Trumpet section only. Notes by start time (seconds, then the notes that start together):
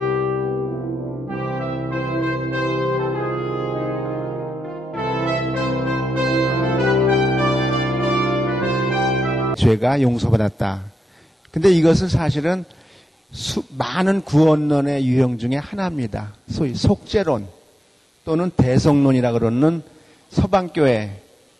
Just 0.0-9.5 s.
Already playing: G4
1.29 G4
1.59 E5
1.90 C5
2.20 C5
2.52 C5
2.98 A4
3.13 G#4
4.94 A4
5.25 E5
5.54 C5
5.85 C5
6.15 C5
6.62 A4
6.77 B4
7.08 G5
7.38 D5
7.69 D5
7.99 D5
8.46 B4
8.61 C5
8.90 G5
9.22 E5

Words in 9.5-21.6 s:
죄가 용서받았다. 근데 이것은 사실은 수, 많은 구원론의 유형 중에 하나입니다. 소위 속죄론 또는 대성론이라 그러는 서방교회